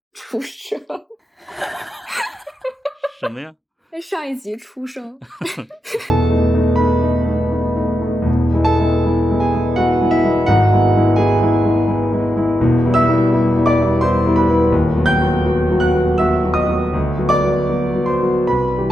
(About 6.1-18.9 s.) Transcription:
6.10 6.29 E1 medium
6.10 6.29 E2 medium
6.10 6.73 A4 medium
6.10 6.77 A5 loud
6.30 6.52 A3 medium
6.30 6.52 B3 medium
6.30 6.52 D#4 medium
6.54 6.76 A3 medium
6.54 6.76 B3 medium
6.54 6.76 D#4 medium
6.76 7.00 A3 medium
6.76 7.00 B3 soft
6.76 7.00 D#4 medium
6.76 8.23 B4 medium
6.76 8.26 B5 medium
7.01 7.24 A3 medium
7.01 7.24 B3 soft
7.01 7.25 D#4 medium
7.26 7.49 A3 soft
7.26 7.49 B3 soft
7.26 7.49 D#4 medium
7.51 7.74 A3 soft
7.51 7.74 B3 medium
7.51 7.74 D#4 medium
7.75 7.99 A3 soft
7.75 7.99 B3 medium
7.75 7.99 D#4 medium
8.02 8.25 A3 medium
8.02 8.25 B3 medium
8.02 8.25 D#4 medium
8.22 8.52 E1 medium
8.22 8.50 E2 medium
8.54 8.77 G#3 soft
8.54 8.77 B3 medium
8.54 8.78 E4 medium
8.65 9.37 A4 medium
8.65 9.40 A5 loud
8.80 9.03 G#3 medium
8.80 9.03 B3 medium
8.80 9.03 E4 medium
9.05 9.27 G#3 medium
9.05 9.28 B3 medium
9.05 9.28 E4 medium
9.30 9.51 G#3 medium
9.30 9.52 B3 medium
9.30 9.52 E4 medium
9.40 9.74 G#4 medium
9.40 9.76 G#5 medium
9.54 9.75 G#3 soft
9.54 9.75 B3 medium
9.54 9.75 E4 medium
9.76 9.98 G#3 medium
9.76 9.98 B3 medium
9.76 9.98 E4 medium
9.76 10.09 F#4 medium
9.76 10.11 F#5 loud
10.01 10.21 G#3 medium
10.01 10.22 B3 medium
10.01 10.10 E4 medium
10.11 10.24 E4 medium
10.11 10.46 E5 loud
10.25 10.45 G#3 medium
10.25 10.45 B3 medium
10.25 10.46 E4 medium
10.46 10.70 G#1 medium
10.46 10.70 G#2 medium
10.46 11.13 F#4 medium
10.46 11.17 F#5 loud
10.72 10.92 G#3 medium
10.72 10.93 B3 medium
10.72 10.93 E4 medium
10.96 11.16 G#3 medium
10.96 11.16 B3 medium
10.96 11.16 E4 medium
11.16 11.38 G#3 medium
11.16 11.38 B3 medium
11.16 11.39 E4 medium
11.16 12.55 G#4 medium
11.16 12.59 G#5 loud
11.41 11.62 G#3 medium
11.41 11.62 B3 medium
11.41 11.62 E4 medium
11.65 11.85 G#3 medium
11.65 11.86 B3 medium
11.65 11.86 E4 medium
11.88 12.09 G#3 medium
11.88 12.09 B3 medium
11.88 12.09 E4 medium
12.12 12.33 G#3 medium
12.12 12.34 B3 medium
12.12 12.34 E4 medium
12.36 12.57 G#3 medium
12.36 12.57 B3 medium
12.36 12.58 E4 medium
12.60 12.83 E1 medium
12.60 12.83 E2 medium
12.85 13.06 G3 medium
12.85 13.06 B3 medium
12.85 13.06 E4 medium
12.94 13.63 E5 loud
12.94 13.66 E6 loud
13.08 13.29 G3 medium
13.08 13.29 B3 medium
13.08 13.30 E4 medium
13.32 13.53 G3 medium
13.32 13.54 B3 medium
13.32 13.54 E4 medium
13.56 13.77 G3 medium
13.56 13.77 B3 medium
13.56 13.77 E4 medium
13.66 14.00 D5 medium
13.66 14.02 D6 loud
13.81 14.01 G3 medium
13.81 14.01 B3 medium
13.81 14.01 E4 medium
14.01 14.23 G3 medium
14.01 14.24 B3 medium
14.01 14.24 E4 medium
14.01 14.34 C5 medium
14.01 14.36 C6 loud
14.26 14.46 G3 medium
14.26 14.47 B3 medium
14.26 14.47 E4 medium
14.36 14.69 B4 medium
14.36 14.71 B5 medium
14.49 14.69 G3 medium
14.49 14.70 B3 medium
14.49 14.70 E4 medium
14.71 14.95 D#1 medium
14.71 14.95 D#2 medium
14.96 15.18 F#3 medium
14.96 15.18 B3 medium
14.96 15.19 F#4 medium
15.06 15.78 G5 medium
15.06 15.81 G6 loud
15.22 15.43 F#3 medium
15.22 15.43 B3 medium
15.22 15.43 F#4 medium
15.46 15.68 F#3 medium
15.46 15.68 B3 medium
15.46 15.68 F#4 medium
15.71 15.93 F#3 medium
15.71 15.93 B3 medium
15.71 15.93 F#4 medium
15.80 16.16 F#5 medium
15.80 16.18 F#6 medium
15.94 16.17 F#3 medium
15.94 16.17 B3 medium
15.94 16.17 F#4 medium
16.18 16.42 F#3 medium
16.18 16.42 B3 medium
16.18 16.42 F#4 medium
16.18 16.54 E5 medium
16.18 16.56 E6 loud
16.44 16.66 F#3 medium
16.44 16.67 B3 medium
16.44 16.67 F#4 medium
16.54 16.91 D#5 medium
16.54 16.93 D#6 medium
16.68 16.91 F#3 medium
16.68 16.91 B3 medium
16.68 16.91 F#4 medium
16.94 17.18 D2 medium
17.18 17.41 F#3 medium
17.18 17.41 B3 medium
17.18 17.41 F#4 medium
17.29 18.02 D5 medium
17.29 18.06 D6 loud
17.44 17.66 F#3 medium
17.44 17.66 B3 medium
17.44 17.67 F#4 medium
17.69 17.92 F#3 medium
17.69 17.92 B3 medium
17.69 17.92 F#4 medium
17.95 18.18 F#3 soft
17.95 18.19 B3 medium
17.95 18.19 F#4 medium
18.06 18.45 C5 medium
18.06 18.47 C6 medium
18.22 18.46 F#3 soft
18.22 18.46 B3 soft
18.22 18.46 F#4 medium
18.47 18.75 C2 medium
18.47 18.87 B4 medium
18.47 18.89 B5 medium
18.78 18.92 E3 soft
18.78 18.92 G3 soft
18.78 18.92 G4 soft

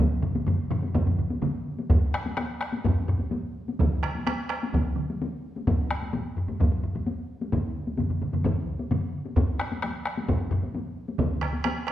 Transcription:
0.22 taiko low-mid medium
0.22 taiko mid medium
0.35 taiko low-mid medium
0.35 taiko mid medium
0.35 taiko high medium
0.47 taiko low-mid medium
0.47 taiko mid medium
0.47 taiko high medium
0.71 taiko low-mid loud
0.71 taiko mid loud
0.83 taiko high medium
0.94 taiko loud
0.94 taiko low-mid medium
0.94 taiko mid medium
0.94 taiko high medium
1.06 taiko low-mid medium
1.06 taiko mid medium
1.18 taiko low-mid medium
1.18 taiko mid medium
1.30 taiko high medium
1.42 taiko low-mid medium
1.42 taiko mid medium
1.42 taiko high medium
1.79 taiko high medium
1.90 taiko loud
1.90 taiko low-mid medium
1.90 taiko high medium
2.14 taiko rim medium
2.26 taiko high medium
2.37 taiko rim medium
2.37 taiko high medium
2.61 taiko rim medium
2.73 taiko high medium
2.84 taiko loud
2.84 taiko low-mid loud
2.84 taiko high medium
3.08 taiko low-mid medium
3.20 taiko high medium
3.32 taiko high medium
3.68 taiko high medium
3.79 taiko loud
3.79 taiko mid loud
3.79 taiko high medium
4.03 taiko rim medium
4.15 taiko high medium
4.27 taiko rim medium
4.27 taiko high medium
4.50 taiko rim medium
4.63 taiko high medium
4.73 taiko loud
4.73 taiko mid medium
4.73 taiko high medium
4.96 taiko mid medium
5.10 taiko high medium
5.22 taiko high medium
5.56 taiko high medium
5.67 taiko loud
5.67 taiko low-mid loud
5.67 taiko high medium
5.91 taiko rim medium
6.02 taiko high soft
6.13 taiko low-mid medium
6.13 taiko high medium
6.37 taiko low-mid medium
6.48 taiko low-mid medium
6.48 taiko high medium
6.60 taiko loud
6.60 taiko low-mid medium
6.60 taiko high medium
6.71 taiko low-mid medium
6.83 taiko low-mid medium
6.95 taiko low-mid medium
6.95 taiko high medium
7.06 taiko high medium
7.41 taiko high medium
7.52 taiko loud
7.52 taiko low-mid medium
7.52 taiko mid medium
7.52 taiko high medium
7.87 taiko high medium
7.98 taiko low-mid medium
7.98 taiko mid medium
7.98 taiko high medium
8.10 taiko low-mid medium
8.10 taiko mid medium
8.22 taiko low-mid medium
8.22 taiko mid medium
8.22 taiko high soft
8.33 taiko low-mid medium
8.33 taiko mid medium
8.33 taiko high medium
8.45 taiko loud
8.45 taiko low-mid loud
8.45 taiko mid medium
8.45 taiko high medium
8.79 taiko high medium
8.91 taiko low-mid loud
8.91 taiko mid medium
8.91 taiko high medium
9.26 taiko high medium
9.37 taiko loud
9.37 taiko low-mid medium
9.37 taiko high medium
9.60 taiko rim medium
9.72 taiko high medium
9.82 taiko rim medium
9.82 taiko high medium
10.06 taiko rim medium
10.18 taiko high medium
10.28 taiko loud
10.28 taiko low-mid loud
10.28 taiko high medium
10.51 taiko low-mid loud
10.63 taiko high medium
10.75 taiko high medium
11.08 taiko high medium
11.19 taiko loud
11.19 taiko mid loud
11.19 taiko high medium
11.42 taiko rim medium
11.53 taiko high medium
11.64 taiko rim medium
11.64 taiko high medium
11.87 taiko rim medium

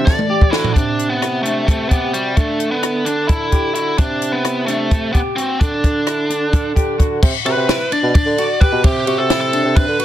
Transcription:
0.00 0.15 C3 medium
0.00 0.71 E3 medium
0.00 0.72 A3 medium
0.00 0.72 D4 medium
0.00 0.73 F#4 medium
0.05 0.26 A4 medium
0.05 0.54 D5 medium
0.05 kick loud
0.05 snare medium
0.19 high tom medium
0.30 0.49 G4 medium
0.41 kick medium
0.51 0.73 D3 medium
0.51 0.73 E4 loud
0.51 0.71 F#4 medium
0.51 0.71 C5 medium
0.51 snare medium
0.64 floor tom medium
0.74 2.34 C3 medium
0.74 1.07 D4 medium
0.74 1.14 D4 medium
0.74 kick medium
0.74 closed hi-hat medium
0.99 closed hi-hat soft
1.10 1.43 B3 medium
1.22 1.41 E4 medium
1.22 cross-stick medium
1.22 closed hi-hat medium
1.43 1.65 A3 medium
1.43 1.64 D4 medium
1.43 closed hi-hat soft
1.67 1.89 A3 medium
1.67 1.87 A4 medium
1.67 kick medium
1.67 closed hi-hat medium
1.89 2.11 B3 medium
1.89 2.10 G4 medium
1.89 kick medium
1.89 closed hi-hat soft
2.13 2.35 G3 medium
2.13 2.33 F#4 medium
2.13 closed hi-hat soft
2.36 3.96 D3 medium
2.36 2.69 A3 medium
2.36 2.75 D4 medium
2.36 kick medium
2.36 closed hi-hat medium
2.60 closed hi-hat soft
2.71 3.07 B3 medium
2.83 3.02 E4 medium
2.83 cross-stick medium
2.83 closed hi-hat medium
3.05 3.28 D4 medium
3.05 3.26 D4 medium
3.05 closed hi-hat soft
3.28 3.73 E4 medium
3.28 3.49 A4 medium
3.28 kick medium
3.28 closed hi-hat medium
3.52 3.71 G4 medium
3.52 kick medium
3.52 closed hi-hat soft
3.75 3.98 E4 medium
3.75 3.95 F#4 medium
3.75 closed hi-hat soft
3.98 5.31 C3 medium
3.98 4.37 D4 medium
3.98 4.31 D4 medium
3.98 kick medium
3.98 closed hi-hat medium
4.22 closed hi-hat soft
4.32 4.65 B3 medium
4.45 4.64 E4 medium
4.45 cross-stick medium
4.45 closed hi-hat medium
4.66 5.10 A3 medium
4.66 4.87 D4 medium
4.66 closed hi-hat soft
4.91 5.10 A4 medium
4.91 kick medium
4.91 closed hi-hat medium
5.13 5.19 B3 medium
5.13 5.33 G4 medium
5.13 kick medium
5.13 closed hi-hat soft
5.36 5.61 C4 medium
5.36 5.57 F#4 medium
5.36 closed hi-hat soft
5.60 7.19 D3 medium
5.60 6.72 D4 medium
5.60 5.99 D4 medium
5.60 kick medium
5.60 closed hi-hat medium
5.84 kick medium
5.84 closed hi-hat soft
6.07 6.26 E4 medium
6.07 cross-stick medium
6.07 closed hi-hat medium
6.30 6.49 D4 medium
6.30 closed hi-hat soft
6.53 6.72 A4 medium
6.53 kick medium
6.53 closed hi-hat medium
6.76 6.95 G4 medium
6.76 kick medium
6.76 closed hi-hat soft
6.98 7.18 F#4 medium
6.98 kick medium
6.98 closed hi-hat medium
7.23 7.33 C3 medium
7.23 kick loud
7.23 crash loud
7.45 7.56 C3 medium
7.45 7.65 F#4 medium
7.45 7.89 B4 medium
7.45 ride medium
7.57 7.78 C3 medium
7.69 7.88 E4 medium
7.69 snare loud
7.69 ride medium
7.92 8.11 D4 medium
7.92 8.14 D5 medium
7.92 ride medium
8.03 8.14 B2 medium
8.15 8.34 D4 medium
8.15 8.63 D5 loud
8.15 kick loud
8.15 ride medium
8.26 8.47 D3 medium
8.38 8.58 F#4 medium
8.38 ride medium
8.60 8.80 G4 medium
8.60 8.85 B4 medium
8.60 kick medium
8.60 ride medium
8.72 8.83 B2 medium
8.84 9.05 C3 medium
8.84 9.20 G4 medium
8.84 kick loud
8.84 ride medium
9.07 9.17 C3 medium
9.07 9.26 F#4 medium
9.07 ride medium
9.18 9.60 C3 medium
9.18 9.40 A4 medium
9.30 9.49 E4 medium
9.30 snare loud
9.30 ride medium
9.41 9.76 A4 medium
9.53 9.73 D4 medium
9.53 ride medium
9.65 9.86 C3 medium
9.76 9.96 D4 medium
9.76 10.04 B4 medium
9.76 kick loud
9.76 ride medium
9.88 9.98 D3 medium
10.00 10.04 F#4 medium
10.00 ride medium

